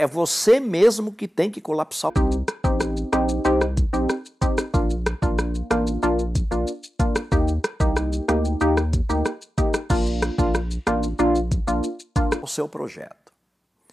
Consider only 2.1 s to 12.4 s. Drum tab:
CC |----------------|----------------|----------------|x---------------|
HH |--x---x---x---x-|--x---x---x---x-|--x---x---x---x-|--x---x---x---x-|
SH |xxxxxxxxxxxxxxxx|xxxxxxxxxxxxxxxx|xxxxxxxxxxxxxxxx|xxxxxxxxxxxxxxxx|
SD |--r-r-r--r--r--r|--r-r-r--------r|--r-r-r--r--r--r|--r-r-r--------r|
BD |o--o------o---o-|o--o------o---o-|o--o------o---o-|o--o------o---o-|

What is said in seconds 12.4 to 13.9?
o seu projeto.